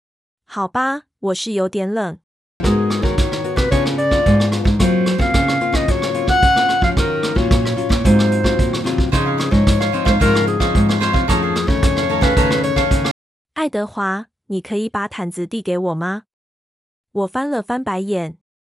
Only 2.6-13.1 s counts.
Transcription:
2.63 nylon-string guitar G#2 G#3 B3 F#4 A#4, clarinet G#4, kick, cross-stick, closed hi-hat
2.90 cross-stick, closed hi-hat
3.02 nylon-string guitar D#3 B3 F#4 A#4, clarinet C#5, kick
3.18 nylon-string guitar D#3, kick, cross-stick, closed hi-hat
3.32 cross-stick
3.44 nylon-string guitar B3 F#4 A#4, closed hi-hat
3.56 nylon-string guitar C3, clarinet B4, kick, cross-stick
3.71 nylon-string guitar C#3 B3 D4 F4, clarinet C#5, kick, closed hi-hat
3.86 cross-stick
3.98 clarinet D5, closed hi-hat
4.11 nylon-string guitar B3 D4 F4, kick, cross-stick
4.26 nylon-string guitar G#2, kick, closed hi-hat
4.40 cross-stick
4.52 nylon-string guitar B3 D4 F4, cross-stick, closed hi-hat
4.64 nylon-string guitar G#2, kick
4.79 nylon-string guitar F#3 A#3 C4 F4, clarinet C5, kick, cross-stick, closed hi-hat
5.06 cross-stick, closed hi-hat
5.18 nylon-string guitar C#3 A#3 C4 F4, clarinet F5, kick, closed hi-hat
5.34 nylon-string guitar C#3, kick, cross-stick, closed hi-hat
5.48 cross-stick, closed hi-hat
5.61 nylon-string guitar A#3 C4 F4, closed hi-hat
5.72 nylon-string guitar C#3, clarinet D#5, kick, cross-stick
5.88 nylon-string guitar C#3 F#3, clarinet C#5, kick, closed hi-hat
6.02 cross-stick
6.14 nylon-string guitar A#3 C4 F4, closed hi-hat
6.27 clarinet F#5, kick, cross-stick
6.42 nylon-string guitar C#3, kick, closed hi-hat
6.56 nylon-string guitar A#3 C4 F4, cross-stick
6.69 cross-stick, closed hi-hat
6.81 nylon-string guitar F3 F#3 C#4 F4, clarinet F5, kick
6.96 nylon-string guitar D#3, clarinet A#4, kick, cross-stick, closed hi-hat
7.23 cross-stick, closed hi-hat
7.35 nylon-string guitar A#2 F#3 C#4 F4, clarinet C#5, kick
7.50 nylon-string guitar A#2, kick, cross-stick, closed hi-hat
7.65 cross-stick
7.76 nylon-string guitar F#3 C#4 F4, closed hi-hat
7.89 nylon-string guitar A#2, kick, cross-stick
8.04 nylon-string guitar G#2 F#3 C4 F4, clarinet C5, kick, closed hi-hat
8.19 cross-stick
8.31 closed hi-hat
8.43 nylon-string guitar F#3 C4 F4, kick, cross-stick
8.58 nylon-string guitar A#2 D#3, kick, closed hi-hat
8.73 cross-stick
8.84 nylon-string guitar C3 F#3 C4 F4, cross-stick, closed hi-hat
8.98 kick
9.12 nylon-string guitar C#3 F3 C4 D#4, cavaquinho F4 C5 C#5 F5, clarinet G#4, kick, cross-stick, closed hi-hat
9.26 cavaquinho C5 C#5 F5
9.38 muted cavaquinho stroke, cross-stick, closed hi-hat
9.51 nylon-string guitar G#2 F3 D#4, clarinet C#5, kick, closed hi-hat
9.67 nylon-string guitar G#2, kick, cross-stick, closed hi-hat
9.80 cavaquinho C5 C#5 F5, cross-stick, closed hi-hat
9.92 nylon-string guitar F3 C4 D#4, cavaquinho F4 C5 C#5 F5, closed hi-hat
10.05 nylon-string guitar G#2, clarinet C5, cavaquinho C5 C#5 F5, kick, cross-stick
10.20 nylon-string guitar G#2 C#3 F3 C4 D#4, cavaquinho F4 C5 C#5 F5, clarinet A#4, kick, closed hi-hat
10.35 cavaquinho C5 C#5 F5, cross-stick
10.47 clarinet G#4, muted cavaquinho stroke, closed hi-hat
10.60 nylon-string guitar F3 C4 D#4, cavaquinho C5 C#5 F5, kick, cross-stick
10.75 nylon-string guitar G#2, kick, closed hi-hat
10.89 cavaquinho C5 C#5 F5, cross-stick
11.00 nylon-string guitar F3 C4 D#4, cavaquinho F4 C5 C#5 F5, cross-stick, closed hi-hat
11.13 nylon-string guitar C3, cavaquinho C5 C#5 F5, kick
11.28 nylon-string guitar F2 D#3 F3 A3 C#4, cavaquinho D#4 A4 C#5 F5, clarinet G#4, kick, cross-stick, closed hi-hat
11.43 cavaquinho A4 C#5 F5
11.56 muted cavaquinho stroke, cross-stick, closed hi-hat
11.67 nylon-string guitar C#3 D#3 A3 C#4, clarinet C#5, kick
11.83 nylon-string guitar F2 C#3, kick, cross-stick, closed hi-hat
11.97 cavaquinho A4 C#5 F5, cross-stick
12.09 nylon-string guitar D#3 A3 C#4, cavaquinho D#4 A4 C#5 F5, closed hi-hat
12.21 nylon-string guitar C#3, cavaquinho A4 C#5 F5, clarinet B4, kick, cross-stick
12.37 nylon-string guitar F2 C#3 D#3 A3 C#4, cavaquinho D#4 A4 C#5 F5, kick, closed hi-hat
12.51 cavaquinho A4 C#5 F5, cross-stick
12.63 clarinet C#5, muted cavaquinho stroke, closed hi-hat
12.76 nylon-string guitar D#3 A3 C#4, cavaquinho A4 C#5 F5, kick, cross-stick
12.91 nylon-string guitar F2 C#3, kick, closed hi-hat
13.04 cavaquinho A4 C#5 F5, cross-stick

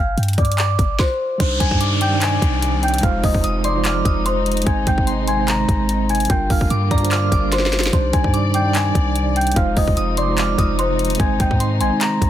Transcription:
Already playing: 808-style bass G1, celesta F5
0.00 celesta F6
0.17 808-style bass G2, closed hi-hat
0.23 closed hi-hat
0.28 closed hi-hat
0.33 closed hi-hat
0.38 808-style bass G2, celesta D5 D6, kick, closed hi-hat
0.45 closed hi-hat
0.52 closed hi-hat
0.58 celesta D5 D6, clap, closed hi-hat
0.79 808-style bass G1, kick, closed hi-hat
0.99 celesta C5 C6, kick, snare
1.38 808-style bass C2, string section C3 D#3 G3 D5, tine electric piano G3 D4 D#4, celesta C5 C6, kick, closed hi-hat, downlifter
1.42 tine electric piano C5
1.60 808-style bass C2, celesta G#5 G#6, kick, closed hi-hat
1.69 808-style bass G2, tine electric piano G3 D4 D#4, kick
1.73 tine electric piano C5
1.80 synth bell D6, closed hi-hat
2.01 celesta G5 G6, synth bell D6, closed hi-hat
2.10 tine electric piano G3 D4 D#4
2.14 tine electric piano D5
2.22 celesta G#5 G#6, clap, closed hi-hat
2.42 808-style bass C2, kick, closed hi-hat
2.62 closed hi-hat
2.83 celesta G5 G6, closed hi-hat
2.88 closed hi-hat
2.94 closed hi-hat
2.98 tine electric piano G#3 D#4, closed hi-hat
3.03 808-style bass F1, string section F3 G#3 D#4, tine electric piano F4 C5, celesta F5 F6, kick, closed hi-hat
3.24 808-style bass F1, celesta D#5 D#6, kick, open hi-hat
3.34 808-style bass F1, kick
3.44 808-style bass F1, synth bell D#6, closed hi-hat
3.64 celesta D5 D6, synth bell C6, closed hi-hat
3.73 tine electric piano G#3 D#4 F4
3.78 tine electric piano C5
3.85 celesta D5 D6, synth bell F6, clap, closed hi-hat
4.05 808-style bass F1, synth bell D#6, kick, closed hi-hat
4.26 celesta C5 C6, closed hi-hat
4.46 closed hi-hat
4.52 closed hi-hat
4.57 closed hi-hat
4.62 tine electric piano G#3 C4, closed hi-hat
4.66 808-style bass G#1, string section C3 D#3, tine electric piano D#4 C5, celesta G#5 G#6, kick, closed hi-hat
4.87 808-style bass G#1, celesta G5 G6, kick, closed hi-hat
4.96 tine electric piano G#3 C4 D#4, kick
5.00 tine electric piano C5
5.07 synth bell C6, closed hi-hat
5.27 celesta G#5 G#6, synth bell C6, closed hi-hat
5.36 tine electric piano G#3 C4 D#4
5.41 tine electric piano C5
5.48 celesta A#5 A#6, clap, closed hi-hat
5.69 808-style bass G#1, kick, closed hi-hat
5.89 closed hi-hat
6.09 celesta G#5 G#6, closed hi-hat
6.15 closed hi-hat
6.20 closed hi-hat
6.25 tine electric piano G3, closed hi-hat
6.29 808-style bass G1, string section D3 G3 A#3 F4, tine electric piano D4 F4 A#4, celesta G5 G6, kick, closed hi-hat
6.50 808-style bass G1, celesta F5 F6, kick, open hi-hat
6.61 kick
6.70 808-style bass G2, synth bell D6, closed hi-hat
6.91 808-style bass G2, celesta D5 D6, synth bell A#5, kick, closed hi-hat
6.98 tine electric piano G3 D4, closed hi-hat
7.02 tine electric piano F4 C5, closed hi-hat
7.11 celesta D5 D6, synth bell F6, clap, closed hi-hat
7.32 808-style bass G1, synth bell D6, kick, closed hi-hat
7.52 celesta C5 C6, snare, closed hi-hat
7.59 snare
7.66 snare
7.73 snare, closed hi-hat
7.79 snare
7.83 snare, closed hi-hat
7.91 808-style bass C2, string section C3 D#3 D5, tine electric piano G3 D4 D#4, celesta C5 C6, kick, closed hi-hat
7.95 tine electric piano C5
8.13 808-style bass C2, celesta G#5 G#6, kick, closed hi-hat
8.22 808-style bass G2, tine electric piano G3 D4 D#4, kick
8.26 tine electric piano C5
8.34 synth bell D6, closed hi-hat
8.54 celesta G5 G6, synth bell D6, closed hi-hat
8.63 tine electric piano G3 D4 D#4
8.67 tine electric piano D5
8.75 celesta G#5 G#6, clap, closed hi-hat
8.95 808-style bass C2, kick, closed hi-hat
9.16 closed hi-hat
9.36 celesta G5 G6, closed hi-hat
9.41 closed hi-hat
9.47 closed hi-hat
9.52 tine electric piano G#3, closed hi-hat
9.56 808-style bass F1, string section F3 G#3 D#4, tine electric piano D#4 F4 C5, celesta F5 F6, kick, closed hi-hat
9.77 808-style bass F1, celesta D#5 D#6, kick, open hi-hat
9.88 808-style bass F1, kick
9.97 808-style bass F1, synth bell D#6, closed hi-hat
10.17 celesta D5 D6, synth bell C6, closed hi-hat
10.26 tine electric piano G#3 D#4 F4
10.31 tine electric piano C5
10.38 celesta D5 D6, synth bell F6, clap, closed hi-hat
10.58 808-style bass F1, synth bell D#6, kick, closed hi-hat
10.79 celesta C5 C6, closed hi-hat
10.99 closed hi-hat
11.05 closed hi-hat
11.10 closed hi-hat
11.15 tine electric piano G#3 C4, closed hi-hat
11.20 808-style bass G#1, string section D#3, tine electric piano D#4 C5, celesta G#5 G#6, kick, closed hi-hat
11.40 808-style bass G#1, celesta G5 G6, kick, closed hi-hat
11.49 808-style bass G#2, tine electric piano G#3 C4 D#4, kick
11.53 tine electric piano C5
11.60 synth bell C6, closed hi-hat
11.80 808-style bass A#1, celesta G#5 G#6, synth bell C6, closed hi-hat
11.89 tine electric piano G#3 C4 D#4
11.94 tine electric piano C5
12.01 celesta A#5 A#6, clap, closed hi-hat
12.22 808-style bass G#1, kick, closed hi-hat

